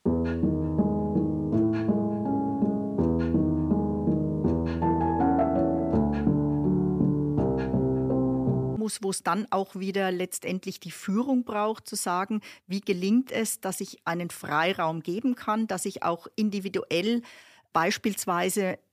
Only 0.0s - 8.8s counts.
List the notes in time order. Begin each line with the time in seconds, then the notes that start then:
0.05 E2
0.43 D#3
0.78 G#3
1.15 D#3
1.52 A2
1.88 G#3
2.25 C#4
2.62 G#3
2.98 E2
3.34 D#3
3.71 G#3
4.07 D#3
4.44 E2
4.82 E3 A5
5.01 G#5
5.20 C#4 F#5
5.39 E5
5.55 E3 C#5
5.93 D2
6.27 D3
6.64 F#3
7.00 D3
7.38 C2
7.74 C3
8.10 C4
8.47 C3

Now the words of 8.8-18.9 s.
muss, wo es dann auch wieder letztendlich die Führung braucht, zu sagen, wie gelingt es, dass ich einen Freiraum geben kann, dass ich auch individuell beispielsweise